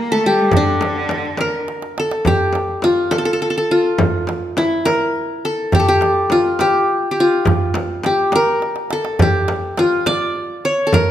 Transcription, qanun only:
Already playing: G4 A#4
0.12 A4
0.26 G4
0.57 D4
1.41 A#4
2.00 A4
2.27 G4
2.84 F4
3.11 A4
3.18 A4
3.25 A4
3.33 A4
3.42 A4
3.50 A4
3.58 A4
3.71 F4
4.58 E4
4.85 A#4
5.45 A4
5.75 G4
5.80 A4
5.88 G4
6.32 F4
6.61 G4
7.11 G4
7.20 F4
8.06 G4
8.36 A#4
8.93 A4
9.22 G4
9.79 F4
10.07 D5
10.65 C#5
10.87 A4
10.94 A#4

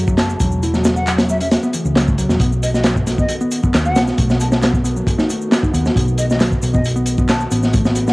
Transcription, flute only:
0.18 A5
0.96 F#5
1.30 E5
1.41 E5
2.63 D#5
2.74 D#5
3.19 D#5
3.85 F#5
4.40 A5
4.52 A5
6.18 D#5
6.29 D#5
6.73 D#5
7.29 A5
8.08 F#5

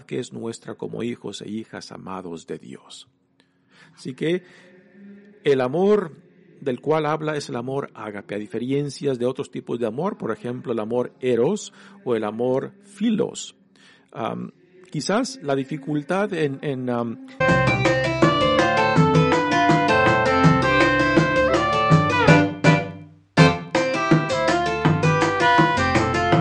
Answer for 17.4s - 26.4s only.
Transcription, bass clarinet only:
Already playing: A2
18.23 G2
18.59 A2
18.95 F2
19.32 G2
19.89 A2
20.25 F2
20.62 G2
21.18 G2
21.48 C3
21.56 A2
22.11 G2
22.28 G2
22.66 G2
23.39 F2

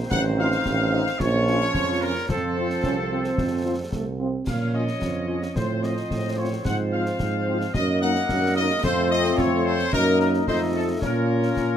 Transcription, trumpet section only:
0.10 F#5
0.38 F5
1.19 C#5
2.02 A#4
2.29 A4
4.47 F5
4.74 D#5
5.56 C5
5.84 D#5
6.38 C#5
6.65 F#5
6.93 F5
7.74 D#5
8.02 F#5
8.57 D#5
8.84 C5
9.11 D#5
9.38 C#5
9.65 C5
9.93 A#4
10.21 A#4
10.48 C5
10.76 A4
11.04 A#4

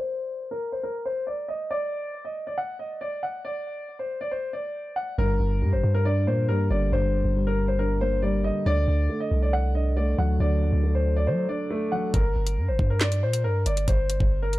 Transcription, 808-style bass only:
5.18 G1
5.40 G1
5.62 G2
5.73 G1
5.83 G2
6.27 A#2
6.49 G2
6.70 G1
6.92 G1
7.25 G1
8.66 D2
8.88 D2
9.31 C2
10.18 D2
10.40 D2
10.62 D#2
10.73 D2
11.27 F#3
12.14 G1
12.36 G1
12.57 G2
12.68 G1
12.79 G2
13.23 A#2
13.44 G2
13.66 G1
13.88 G1
14.20 G1

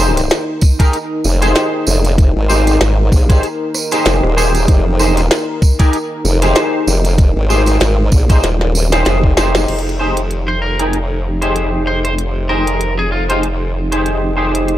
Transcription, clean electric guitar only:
0.00 D#4 G4 G#4 C5
0.79 D#4 G4 G#4 A#4
1.42 D#4 G4 G#4 C5
2.49 D#4 G4 G#4 C5
3.29 D#4 G4 G#4 C5
3.92 D#4 G4 G#4 C5
4.37 D#4 G4 G#4 C5
4.99 D#4 G4 G#4 C5
5.79 D#4 G4 G#4 A#4
6.42 D#4 G4 G#4 C5
7.49 D#4 G4 G#4 C5
8.29 D#4 G4 G#4 C5
8.92 D#4 G4 G#4 C5
9.37 D#4 G4 G#4 C5
9.99 D#4 G4 G#4 C5
10.79 D#4 G4 G#4 A#4
11.42 D#4 G4 G#4 C5
12.49 D#4 G4 G#4 C5
13.29 D#4 G4 G#4 C5
13.92 D#4 G4 G#4 C5
14.37 D#4 G4 G#4 C5

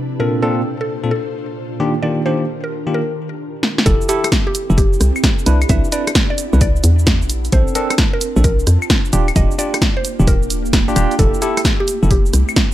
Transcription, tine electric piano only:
0.20 A#2 C4 D4 F4 A4
0.42 A#2 C4 D4 F4 A4
1.04 A#2 C4 D4 F4 A4
1.80 D#3 A#3 D4 F4 G4
2.03 D#3 A#3 D4 F4 G4
2.26 D#3 A#3 D4 F4 G4
2.87 D#3 A#3 D4 F4 G4
3.86 E4 G4 A4
4.09 E4 G4 A4
4.70 E4 G4 A4
5.46 D4 E4 B4
5.69 D4 E4 B4
5.92 D4 E4 B4
6.53 D4 E4 B4
7.53 C4 D4 A4
7.75 C4 D4 A4
8.36 C4 D4 A4
9.13 D4 F4 G4
9.36 D4 F4 G4
9.59 D4 F4 G4
10.20 D4 F4 G4
10.88 D4 F4 G4
10.96 D4 F4 G4
11.19 E4 G4 A4
11.42 E4 G4 A4
12.03 E4 G4 A4

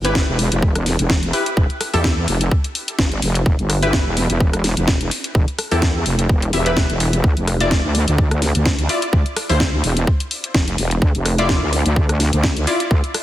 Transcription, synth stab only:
0.05 E4 G4 B4
1.33 E4 G4 B4
1.94 E4 G4 A4
3.82 E4 G4 B4
5.71 E4 G4 A4
6.53 E4 G4 E5
6.66 E4 G4 B4
7.60 E4 F4 D5
8.89 E4 F4 D5
9.49 E4 F4 C5
11.38 E4 F4 D5
12.67 E4 F4 D5

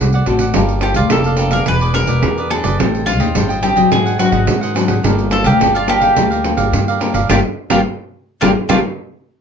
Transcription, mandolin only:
0.83 G4
0.96 F4
1.12 A4
1.53 A#4
1.68 B4
1.95 A#4
2.51 A4
3.06 F4
3.63 G4
3.92 G#4
4.19 F#4
5.32 A4
5.46 G4
5.76 F4
5.89 G4
7.30 F4 G4 A#4
7.70 F4 G4 A#4
8.41 F4 G4 A#4
8.69 F4 G4 A#4

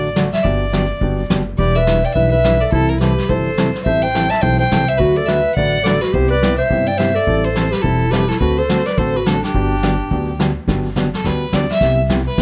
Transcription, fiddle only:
Already playing: D5
0.33 E5
0.43 D5
1.58 D5
1.76 E5
2.05 G5
2.14 E5
2.31 E5
2.61 D5
2.73 A4
2.89 A#4
3.00 B4
3.29 C5
3.84 E5
4.02 G5
4.30 A5
4.42 G5
4.60 G5
4.88 E5
4.98 B4
5.16 D5
5.26 E5
5.55 F#5
5.84 D5
6.02 B4
6.14 C5
6.30 D5
6.59 E5
6.87 G5
6.98 E5
7.16 D5
7.44 C5
7.72 B4
7.81 A4
8.11 B4
8.29 A4
8.39 B4
8.57 C5
8.86 D5
8.98 C5
9.16 B4
9.26 A4
9.44 G4
11.15 A4
11.26 B4
11.55 D5
11.72 E5
12.27 B4

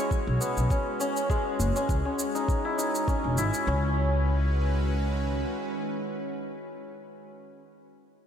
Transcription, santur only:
Already playing: G#3 C#4 E4 C#5
0.41 B3
0.71 C#4
1.00 C#4
1.30 G#3
1.76 C#4
2.05 C#4
2.35 D#4
2.65 E4
2.78 D#4
3.08 C#4
3.38 E4
3.68 C#4

